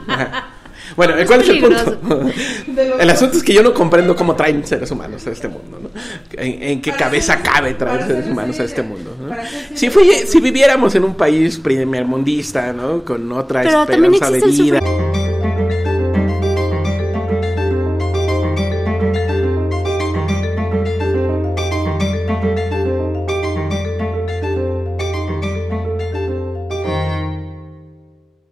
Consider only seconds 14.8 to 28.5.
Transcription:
X:1
M:3/4
L:1/16
Q:1/4=105
K:Fmix
V:1 name="Violin"
c' z d' z3 f a z2 c' d' | c' z d' z3 f a z2 c' d' | c' z d' z3 f a z2 c' d' | c' z d' z3 f a z3 d' |
c' z d' z3 f a z3 d' | c' z d' z3 f a z3 d' | c' z d' z3 f a z3 d' | g2 z8 z2 |]
V:2 name="Marimba"
c z d A f z A G c z f e | c z d A f z A G c z f e | c z d A f z A G c z f e | z2 d A f z A G c z f e |
z2 d A f z A G c z f e | z2 d A f z A G c z f e | z2 d A f z A G c z f e | c2 z8 z2 |]
V:3 name="Grand piano"
E G z G z A z D C E z G | E G z G z A z D C E z G | E G z G z A z D C E z G | E G z3 A z D C E z G |
E G z3 A z D C E z G | E G z3 A z D C z2 G | E G z3 A z D C z2 G | E2 z8 z2 |]
V:4 name="Cello" clef=bass
z E, G, z A, G, z3 G, z2 | z E, G, z A, G, z6 | z E, G, z A, G, z6 | z E, G, z A, G, z6 |
z E, G, z A, G, z6 | z E, G, z A, z6 z | z E, G, z A, z6 z | E,2 z8 z2 |]
V:5 name="Double bass" clef=bass
F,,12- | F,,12- | F,,12- | F,,12- |
F,,12- | F,,12- | F,,12 | F,,2 z8 z2 |]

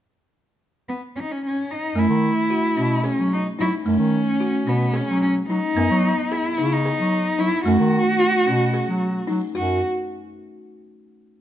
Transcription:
X:1
M:7/8
L:1/16
Q:1/4=110
K:F#dor
V:1 name="Cello"
z6 B,2 C/2 D/2 C C2 D2 | E8 C2 D2 E2 | C6 B,2 C2 C2 D2- | D4 E3 D4- D E2 |
F12 z2 | F2 z12 |]
V:2 name="Kalimba"
z12 z2 | A,4 F2 C2 G4 D2 | A,4 F2 C2 G4 D2 | B,4 G2 D2 G4 D2 |
A,4 F2 C2 G4 D2 | F2 z12 |]
V:3 name="Bass clarinet" clef=bass
z12 z2 | F,, D,2 z3 B,,3 F,3 F, z | F,, D,2 z3 B,,3 F,3 F, z | F,, F,2 z3 C,3 F,3 F, z |
F,, D,2 z3 B,,3 F,3 F, z | F,,2 z12 |]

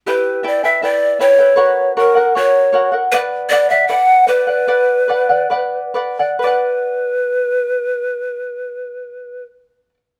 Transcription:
X:1
M:2/4
L:1/16
Q:1/4=74
K:Bm
V:1 name="Charango"
[EGBeg]2 [EBeg] [EBg] [EBeg]2 [EBeg] [EBg] | [F^ABcf]2 [FAcf] [FAf] [FAcf]2 [FAcf] [FAf] | [Bdf]2 [Bdf] [df] [Bdf]2 [Bdf] [df] | [Bdf]2 [Bdf] [df] [Bdf]2 [Bdf] [df] |
[Bdf]8- | [Bdf]8 |]
V:2 name="Pan flute"
B2 d e d2 c2- | c2 ^A2 c3 z | B2 d e f2 B2- | B6 z2 |
B8- | B8 |]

